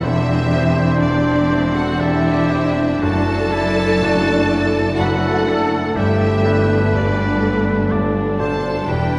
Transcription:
Already playing: E1 E2
0.02 E1 E2 C4 D4 E4 G4 C5 E5
0.53 D4 E4 C5
1.00 E1 E2 D4 G4 D5
1.51 D4 E4 C5
1.74 F#4 A4 F#5
1.98 E1 E2 E4 G4 A4 E5
2.51 D4 E4 G4 C5
3.00 F#1 F#2 A3 D4 E4 F#4 A4 D5 A5
3.52 D4 E4 A4
4.01 F#1 F#2 F#4
4.51 D4 E4 A4
4.98 F#1 F#2 F#4 A4 B4 F#5
5.47 D4 E4 A4
5.96 G1 G2 B2 D4 E4 G4 A4 E5
6.43 B3 D4 A4 B4
6.92 G1 G2 D4 G4 D5
7.42 B3 D4 A4
7.91 G1 G2 D5
8.39 B2 D4 A4 C5 A5
8.86 E1 E2 E3 B3 E4 G4 B4 G5

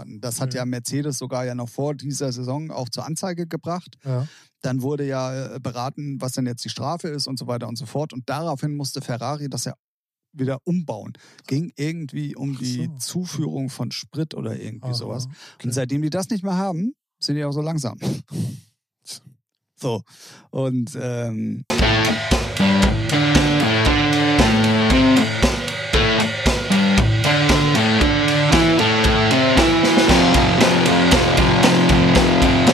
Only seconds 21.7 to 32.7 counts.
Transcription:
21.78 A2, kick, crash
21.82 A3
22.05 ride
22.10 muted distorted electric guitar stroke
22.31 kick, snare, ride
22.57 G2, ride
22.61 G3
22.82 kick, ride
22.87 A2
23.09 D3, ride
23.14 D4
23.35 kick, snare, ride
23.60 A2 A3, ride
23.85 D3 D4, kick, ride
24.13 ride
24.39 A2 A3, kick, snare, ride
24.64 ride
24.90 C3 C4, kick, ride
25.16 A2, ride
25.43 kick, snare, ride
25.68 ride
25.93 A2 A3, kick, ride
26.20 muted distorted electric guitar stroke, ride
26.46 kick, snare, ride
26.71 G2 G3, ride
26.97 A2, kick, ride
27.24 D3 D4, ride
27.49 kick, snare, ride
27.75 A2 A3, ride
28.00 D3 D4, kick, ride
28.28 ride
28.52 E3 E4, kick, snare, ride
28.79 A2 A3, ride
29.04 kick, ride
29.31 C3 C4, ride
29.57 E3 E4, kick, snare, ride
29.83 snare
29.97 snare
30.07 F2 C3, kick, snare, crash
30.11 F3
30.33 C3 F3, kick, ride
30.59 F2 C3, snare, ride
30.64 F3
30.86 F3, ride
30.92 C3
31.11 F2 C3, kick, snare, ride
31.16 F3
31.37 C3 F3, kick, ride
31.41 F2
31.63 F2 C3, snare, ride
31.68 F3
31.89 F3, kick, ride
31.95 C3
32.15 F2 C3 F3, kick, snare, ride
32.42 F3, kick, ride
32.47 C3
32.67 F2 C3, snare, ride

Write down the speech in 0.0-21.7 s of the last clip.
Ah, hatten. Das hat okay. ja Mercedes sogar ja noch vor dieser Saison auch zur Anzeige gebracht. Ja. Dann wurde ja äh, beraten, was denn jetzt die Strafe ist und so weiter und so fort. Und daraufhin musste Ferrari das ja wieder umbauen. Ging irgendwie um Ach die so. Zuführung von Sprit oder irgendwie Aha, sowas. okay. Und seitdem die das nicht mehr haben, sind die auch so langsam. So. Und ähm,